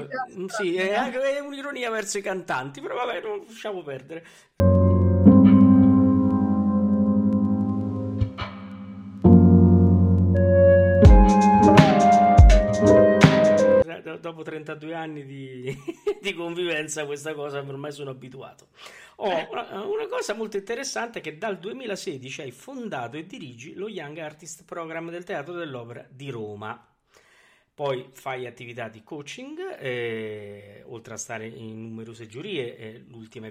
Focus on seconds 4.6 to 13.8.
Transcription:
4.60 5.29 F#2 medium
4.60 5.29 F3 soft
4.60 5.29 A#3 medium
4.60 4.86 C5 medium
4.60 5.29 C#5 medium
5.26 5.78 G#2 medium
5.26 5.79 G3 soft
5.26 5.79 C4 medium
9.24 11.01 F#2 soft
9.24 11.01 F3 soft
9.24 11.02 A#3 medium
10.34 11.08 C#5 loud
11.02 11.49 G#3 medium
11.02 11.51 D#4 medium
11.02 kick loud
11.02 closed hi-hat medium
11.02 shaker medium
11.06 11.52 G3 medium
11.06 11.53 C5 medium
11.06 11.81 G#5 loud
11.29 shaker medium
11.41 shaker soft
11.60 12.62 G#3 medium
11.60 12.64 D#4 medium
11.60 shaker soft
11.66 12.65 G4 medium
11.66 11.71 D5 medium
11.75 12.70 D#5 medium
11.75 finger snap medium
11.75 snare loud
11.75 closed hi-hat medium
11.75 shaker medium
11.79 12.52 F5 loud
12.00 shaker soft
12.12 shaker soft
12.38 kick medium
12.38 shaker soft
12.50 13.61 D#5 loud
12.50 closed hi-hat medium
12.50 shaker medium
12.73 shaker soft
12.82 13.75 G#3 medium
12.82 13.77 D#4 medium
12.86 13.78 G4 medium
12.86 12.96 B4 medium
12.86 shaker soft
12.96 13.82 C5 medium
13.21 finger snap medium
13.21 snare loud
13.21 closed hi-hat medium
13.21 shaker medium
13.44 shaker soft
13.58 13.82 C5 loud
13.58 shaker medium

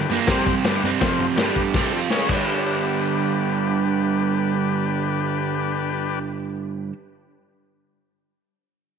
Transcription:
0.00 0.19 D4 medium
0.00 0.19 G4 medium
0.00 0.20 B4 medium
0.09 0.28 A#2 medium
0.09 0.28 F3 loud
0.09 0.28 A#3 loud
0.09 floor tom medium
0.27 0.64 C3 loud
0.27 0.64 G3 medium
0.27 0.65 C4 loud
0.27 0.55 C4 medium
0.27 0.55 G4 medium
0.27 kick loud
0.27 snare loud
0.27 floor tom medium
0.31 0.55 C5 medium
0.46 kick medium
0.46 floor tom medium
0.64 0.82 G2 medium
0.64 0.82 D3 loud
0.64 0.83 G3 loud
0.64 0.90 D4 medium
0.64 0.91 G4 medium
0.64 0.91 B4 loud
0.64 snare loud
0.64 floor tom medium
0.83 1.01 C3 loud
0.83 1.01 G3 loud
0.83 1.02 C4 loud
0.83 floor tom medium
1.00 1.38 F2 loud
1.00 1.38 C3 medium
1.00 1.26 C4 medium
1.00 1.27 F4 medium
1.00 1.27 C5 medium
1.00 kick loud
1.00 snare loud
1.00 floor tom medium
1.04 1.38 F3 loud
1.19 floor tom medium
1.35 1.63 D4 medium
1.35 1.62 G4 medium
1.35 1.63 B4 medium
1.35 snare loud
1.35 floor tom medium
1.39 1.75 G2 medium
1.39 1.75 D3 medium
1.39 1.75 G3 medium
1.56 kick medium
1.56 floor tom medium
1.74 1.92 C3 medium
1.74 1.92 G3 medium
1.74 1.92 C4 medium
1.74 2.01 D4 medium
1.74 2.01 G4 medium
1.74 2.01 A4 medium
1.74 kick loud
1.74 snare medium
1.93 2.09 F3 medium
1.93 2.10 C4 loud
1.93 2.10 F4 loud
2.09 2.28 C#3 medium
2.09 2.29 G#3 medium
2.09 2.29 C#4 medium
2.09 2.29 C#4 loud
2.09 2.30 G#4 medium
2.09 2.30 C#5 medium
2.09 snare medium
2.26 6.91 G2 loud
2.26 6.92 D3 loud
2.26 6.93 G3 loud
2.26 kick medium
2.26 crash medium
2.31 6.19 D4 medium
2.31 6.19 G4 medium
2.31 6.19 B4 medium

